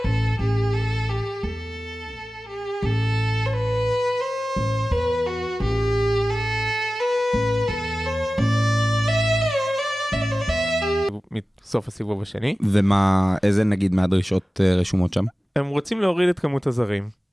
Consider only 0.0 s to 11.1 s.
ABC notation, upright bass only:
X:1
M:4/4
L:1/8
Q:1/4=86
K:none
V:1 name="Upright bass" clef=bass
A,,, A,,,3 E,,2 A,,,2 | A,,,4 z A,,, E,,2 | A,,,4 z A,,, E,,2 | A,,,4 z A,,, E,,2 |]